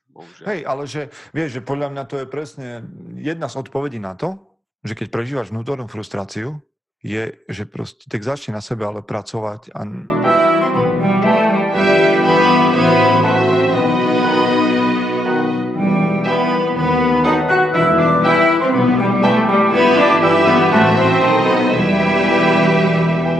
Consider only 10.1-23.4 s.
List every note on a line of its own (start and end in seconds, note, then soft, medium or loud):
10.10 10.73 E3 medium
10.10 10.24 G3 soft
10.10 10.90 B3 soft
10.10 10.24 D4 medium
10.10 11.20 F#4 medium
10.10 10.40 B4 soft
10.23 10.41 E3 soft
10.23 10.57 G3 soft
10.23 10.61 E4 medium
10.23 10.62 G4 medium
10.23 10.62 B4 medium
10.23 10.62 E5 medium
10.23 10.40 G5 medium
10.23 10.61 E6 medium
10.42 11.40 B4 medium
10.58 11.08 G3 medium
10.58 10.67 C4 medium
10.58 10.74 C4 medium
10.58 10.67 C6 medium
10.74 11.14 B1 medium
10.74 11.76 E3 soft
10.74 10.82 B3 medium
10.74 11.00 B3 medium
10.74 10.81 B5 medium
10.91 11.23 B3 soft
10.99 11.24 G3 medium
10.99 11.24 G5 medium
11.09 11.56 G3 medium
11.24 11.41 E3 medium
11.24 11.48 A3 medium
11.24 11.49 A3 medium
11.24 12.75 B3 medium
11.24 11.75 E4 medium
11.24 11.61 G4 medium
11.24 11.62 B4 medium
11.24 11.61 E5 medium
11.24 11.41 G5 medium
11.24 11.51 A5 medium
11.41 12.75 B4 medium
11.49 11.60 G3 loud
11.49 11.57 G3 medium
11.49 11.74 G5 medium
11.57 12.06 G3 medium
11.73 12.69 G1 medium
11.73 12.75 G2 medium
11.73 12.22 G3 medium
11.73 12.23 G3 medium
11.73 12.20 G4 medium
11.73 12.23 B4 medium
11.73 12.20 B4 medium
11.73 12.20 E5 medium
11.73 12.22 G5 medium
11.90 12.22 E3 medium
12.07 12.75 G3 medium
12.23 12.55 E3 medium
12.23 12.40 E3 medium
12.23 12.73 B3 loud
12.23 12.72 B3 medium
12.23 12.72 G4 medium
12.23 12.73 G4 medium
12.23 12.73 B4 medium
12.23 12.72 E5 medium
12.23 12.40 G5 medium
12.23 12.72 B5 loud
12.40 13.39 E4 medium
12.56 12.75 E3 medium
12.72 13.76 A1 medium
12.72 13.72 A1 medium
12.72 13.75 A2 medium
12.72 13.22 B3 loud
12.72 13.22 B3 medium
12.72 13.23 E4 medium
12.72 13.22 F#4 medium
12.72 13.23 C5 medium
12.72 13.22 E5 medium
12.72 13.22 B5 medium
12.89 13.22 E3 soft
13.07 14.06 F#3 medium
13.23 13.56 E3 soft
13.23 13.39 E3 medium
13.23 13.32 A3 medium
13.23 13.49 A3 medium
13.23 13.73 F#4 medium
13.23 13.73 C5 medium
13.23 13.73 E5 medium
13.23 13.40 F#5 medium
13.23 13.29 A5 medium
13.40 13.75 E4 medium
13.47 13.57 C4 medium
13.47 13.74 C4 medium
13.47 13.53 C6 medium
13.57 13.76 E3 soft
13.73 15.55 B1 medium
13.73 14.73 B2 medium
13.73 15.25 B3 medium
13.73 15.22 B3 medium
13.73 15.47 D#4 medium
13.73 15.51 F#4 medium
13.73 15.51 B4 medium
13.73 15.54 D#5 medium
13.73 15.22 B5 medium
13.91 14.23 B3 soft
14.07 14.89 F#3 soft
14.23 14.40 D#3 medium
14.23 14.56 B3 soft
14.23 14.39 F#5 medium
14.41 15.40 D#4 soft
14.57 15.07 B3 soft
14.75 15.77 B2 soft
14.91 15.23 F#3 soft
15.08 15.57 B3 soft
15.24 15.41 D#3 soft
15.24 15.77 F#3 soft
15.24 15.41 F#5 soft
15.41 15.77 D#4 soft
15.58 19.48 B3 soft
15.74 16.16 E1 medium
15.74 16.16 E2 medium
15.74 16.76 E3 medium
15.74 16.21 G3 medium
15.74 16.23 G3 medium
15.74 16.22 G5 medium
15.91 16.24 G3 soft
16.08 16.77 E4 soft
16.24 16.41 E3 soft
16.24 16.56 G3 soft
16.24 16.74 B3 medium
16.24 16.32 G4 medium
16.24 16.33 B4 soft
16.24 16.33 E5 soft
16.24 16.43 G5 medium
16.24 16.74 B5 medium
16.42 18.38 B4 medium
16.58 16.76 G3 soft
16.74 17.16 D#2 medium
16.74 17.76 D#3 soft
16.74 17.23 B3 medium
16.74 17.24 B3 medium
16.74 18.70 B4 medium
16.74 17.23 B5 medium
16.91 17.23 D#4 soft
17.08 17.76 A3 medium
17.24 17.41 F#3 medium
17.24 17.32 D#4 medium
17.24 17.55 D#4 soft
17.24 17.36 D#4 medium
17.24 17.32 A4 medium
17.24 17.32 B4 soft
17.24 17.32 F#5 medium
17.24 17.42 A5 soft
17.24 17.30 D#6 medium
17.40 17.76 F#4 medium
17.49 17.57 F#4 medium
17.49 17.61 F#4 medium
17.49 17.55 F#6 medium
17.57 17.76 D#4 soft
17.73 18.15 E1 medium
17.73 18.15 E2 medium
17.73 18.71 E3 medium
17.73 17.82 E4 medium
17.73 17.99 E4 medium
17.73 18.00 E6 medium
17.90 18.22 G3 soft
17.98 18.07 D4 medium
17.98 18.24 D4 medium
17.98 18.23 D6 medium
18.06 18.87 E4 medium
18.23 18.41 E3 soft
18.23 18.55 G3 medium
18.23 18.60 E4 medium
18.23 18.61 E4 medium
18.23 18.32 G4 medium
18.23 18.31 B4 soft
18.23 18.32 E5 medium
18.23 18.40 G5 medium
18.23 18.60 E6 medium
18.39 19.38 B4 medium
18.56 19.04 G3 medium
18.60 18.73 C4 medium
18.60 18.67 C4 medium
18.60 18.66 C6 medium
18.72 19.14 B1 medium
18.72 19.15 B1 medium
18.72 19.74 E3 soft
18.72 18.98 B3 medium
18.72 18.85 B3 medium
18.72 19.74 G4 medium
18.72 18.79 B5 medium
18.88 19.21 E4 medium
18.98 19.09 G3 loud
18.98 19.23 G3 medium
18.98 19.05 G5 medium
19.05 19.54 G3 medium
19.22 19.39 E3 medium
19.22 19.48 A3 medium
19.22 20.37 E4 medium
19.22 19.30 G4 medium
19.22 19.31 B4 medium
19.22 19.31 E5 medium
19.22 19.40 G5 medium
19.22 19.29 A5 medium
19.39 20.74 B4 medium
19.48 19.72 G3 medium
19.48 19.59 G3 loud
19.48 19.54 G5 medium
19.56 20.05 G3 medium
19.71 20.67 G1 medium
19.71 20.73 G1 medium
19.71 20.74 G2 medium
19.71 19.97 B3 loud
19.71 19.97 B3 medium
19.71 20.22 E4 medium
19.71 20.18 G4 medium
19.71 20.18 B4 medium
19.71 20.18 E5 medium
19.71 19.99 B5 loud
19.89 20.21 E3 medium
19.97 20.08 D4 loud
19.97 20.22 D4 medium
19.97 20.21 D6 medium
20.06 20.74 G3 medium
20.21 20.54 E3 medium
20.21 20.38 E3 medium
20.21 20.46 E4 medium
20.21 20.30 E4 medium
20.21 20.71 G4 medium
20.21 20.71 B4 medium
20.21 20.70 E5 medium
20.21 20.39 G5 medium
20.21 20.46 E6 medium
20.38 21.03 E4 medium
20.46 20.71 B3 loud
20.46 20.55 B3 loud
20.46 20.53 B5 medium
20.55 20.74 E3 medium
20.71 21.21 A1 medium
20.71 21.22 A1 medium
20.71 21.24 A2 medium
20.71 20.87 E3 medium
20.71 20.96 A3 loud
20.71 20.80 A3 loud
20.71 21.22 F#4 medium
20.71 21.23 F#4 medium
20.71 21.20 C5 medium
20.71 21.21 E5 medium
20.71 20.89 F#5 medium
20.71 20.79 A5 medium
20.88 21.74 F#3 medium
20.95 21.46 C4 loud
20.95 21.46 C4 medium
20.95 21.46 C6 medium
21.04 21.23 E4 medium
21.04 21.54 C5 medium
21.21 21.71 B1 medium
21.21 21.73 B1 medium
21.21 21.74 B2 medium
21.21 21.38 D#3 medium
21.21 21.73 D#4 medium
21.21 21.71 A4 medium
21.21 21.71 C5 medium
21.21 21.72 D#5 medium
21.21 21.39 A5 medium
21.38 21.74 A3 medium
21.46 21.58 B3 medium
21.46 21.72 B3 medium
21.46 21.53 B5 medium
21.55 21.74 D#4 soft
21.55 21.74 C5 medium
21.72 23.39 E1 medium
21.72 23.39 E2 medium
21.72 22.72 E3 medium
21.72 23.21 G3 medium
21.72 23.39 E4 medium
21.72 23.39 G4 medium
21.72 23.39 B4 medium
21.72 23.39 E5 medium
21.72 23.21 G5 medium
21.90 22.22 G3 soft
22.06 22.89 E4 soft
22.23 22.39 E3 soft
22.23 22.55 G3 soft
22.23 22.39 G5 medium
22.40 23.39 B4 medium
22.56 23.07 G3 soft
22.74 23.39 E3 soft
22.90 23.23 E4 soft
23.08 23.39 G3 soft
23.24 23.39 E3 soft
23.24 23.39 E4 soft
23.24 23.39 G5 soft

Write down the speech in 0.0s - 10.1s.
Bohužiaľ. Hej, ale že, vieš, že podľa mňa to je presne jedna z odpovedí na to, že keď prežívaš vnútornú frustráciu, je, že proste tak začni na sebe ale pracovať a